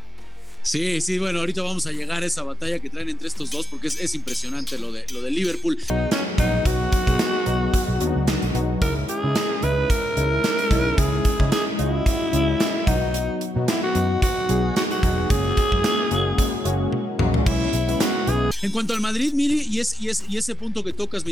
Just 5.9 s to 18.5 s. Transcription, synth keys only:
Already playing: F#3 B3 D#4 F#4 G#4
6.38 F#3 B3 D#4 F#4
6.65 F#3 B3 D#4 F#4
7.07 F#3 B3 D#4 G#4
7.46 F#3 B3 D#4 F#4
8.00 F#3 B3 D4 F#4
8.07 D#4
8.54 F#3 B3 D#4 F#4
8.81 G#3 C#4 D#4 E4
9.23 G#3 C#4 D#4 E4
9.63 G#3 C#4 D#4 E4
10.16 G#3 C#4 D#4 E4
10.70 G#3 C#4 D#4 E4
10.98 G#3 C#4 D#4 E4
11.40 G#3 C#4 D#4 E4
11.79 G#3 C#4 F4 D#5
11.86 F#4
12.33 G#3 C#4 E4 D#5
12.87 F#3 B3 D#4 F#4
13.55 F#3 B3 D#4 F#4
13.94 F#3 B3 D#4 F#4
14.49 F#3 B3 D#4 G#4
15.03 F#3 B3 D#4 G#4
15.30 G#3 A#3 C#4 F#4
15.71 G#3 A#3 C#4 E4
16.11 G#3 A#3 C#4 F#4
16.65 G#3 A#3 C#4 F#4
17.19 G#3 A#3 C#4 F#4
17.46 G#3 B3 C#4 E4
17.88 G#3 B3 C#4 E4
18.27 G#3 B3 C#4 E4

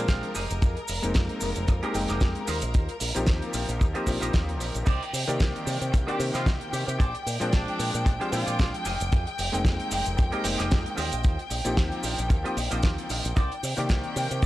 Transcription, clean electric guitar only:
Already playing: G4 G#4 C5
0.09 F5
0.35 G4 G#4 A#4 D#5 G#5
0.88 muted clean electric guitar stroke
1.41 muted clean electric guitar stroke
1.68 muted clean electric guitar stroke
1.83 G4 G#4 A#4 D#5
2.09 G4 G#4 A#4 D#5
2.47 F4 G4 C5 D#5
3.00 muted clean electric guitar stroke
3.53 muted clean electric guitar stroke
3.80 muted clean electric guitar stroke
3.94 F4 G4 C5 D#5
4.21 F4 G4 C5 D#5
4.59 muted clean electric guitar stroke
4.86 D#4 A#4 C5 D5
5.13 muted clean electric guitar stroke
5.66 muted clean electric guitar stroke
5.92 muted clean electric guitar stroke
6.07 D#4 A#4 C5 D5
6.34 D#4 A#4 C5 D#5
6.72 muted clean electric guitar stroke
6.99 G4 G#4 C5 D5
7.25 muted clean electric guitar stroke
7.79 muted clean electric guitar stroke
8.05 muted clean electric guitar stroke
8.20 G4 G#4 C5 F5
8.46 G4 G#4 C5 D5
8.85 G4 G#4 A#4 D#5
9.38 muted clean electric guitar stroke
9.91 muted clean electric guitar stroke
10.17 muted clean electric guitar stroke
10.32 G4 G#4 A#4 D#5
10.58 G4 G#4 A#4 D#5
10.96 F4 G4 C5 D#5
11.50 muted clean electric guitar stroke
12.03 muted clean electric guitar stroke
12.30 muted clean electric guitar stroke
12.44 F4 G4 C5 D#5
12.71 F4 G4 C5 D#5
13.10 muted clean electric guitar stroke
13.36 D#4 A#4 C5 D5
13.63 muted clean electric guitar stroke
14.16 muted clean electric guitar stroke

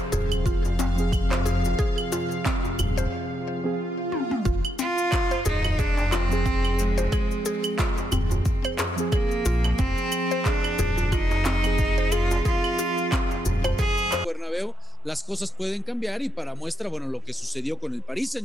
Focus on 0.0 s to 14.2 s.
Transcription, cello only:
4.79 F4
5.46 D#4
5.80 D4
6.13 C4
6.80 G#3
9.13 A#3
9.80 C4
10.46 D4
11.13 D#4
12.13 F4
12.46 F4
13.79 G#4

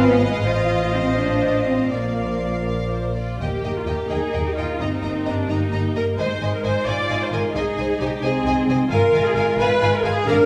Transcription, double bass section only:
Already playing: G#1
0.43 A1
1.92 A#1
3.41 D#2
3.63 D#2
3.86 D#2
4.10 D#2
4.34 D#2
4.58 D#2
4.81 G1
5.03 G1
5.27 G1
5.49 G1
5.73 G1
5.95 G1
6.18 G#1
6.41 G#1
6.64 G#1
6.87 G#1
7.09 G#1
7.32 G#1
7.54 C2
7.77 C2
8.00 C2
8.22 C2
8.45 C2
8.68 C2
8.90 G#1
9.13 G#1
9.35 G#1
9.58 G#1
9.81 G#1
10.04 G#1
10.27 G#1

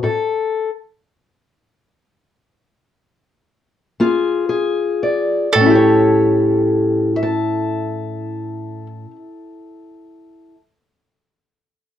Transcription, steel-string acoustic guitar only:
0.03 A2 A4
4.00 A#3 F4 G#4
4.49 G#4
5.03 D5
5.55 A2
5.60 C#4
5.66 E4
5.70 G4
5.75 C#5
7.16 E5
7.23 A5

